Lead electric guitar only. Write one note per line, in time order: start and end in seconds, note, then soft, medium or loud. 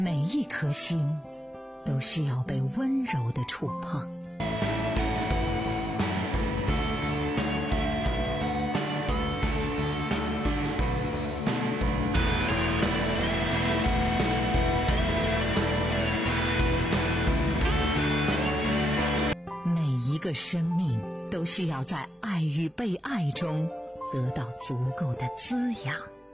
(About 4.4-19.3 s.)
4.40 4.99 E5 loud
4.99 6.31 F#5 medium
6.69 7.39 A4 medium
7.37 7.71 C#5 medium
7.71 8.03 E5 loud
8.05 8.40 E5 loud
8.42 8.76 F#5 loud
8.77 9.11 D5 loud
9.09 11.44 A4 medium
12.14 12.50 B4 medium
12.48 12.82 C#5 loud
12.82 13.15 D5 medium
13.16 13.81 E5 medium
13.84 14.54 F#5 loud
14.55 14.90 F#5 medium
14.89 15.41 E5 loud
15.41 15.92 D5 medium
15.92 16.27 C#5 medium
16.30 17.26 B4 medium
17.65 17.98 A4 medium
17.98 18.33 B4 loud
18.31 18.66 C#5 medium
18.66 19.33 D5 loud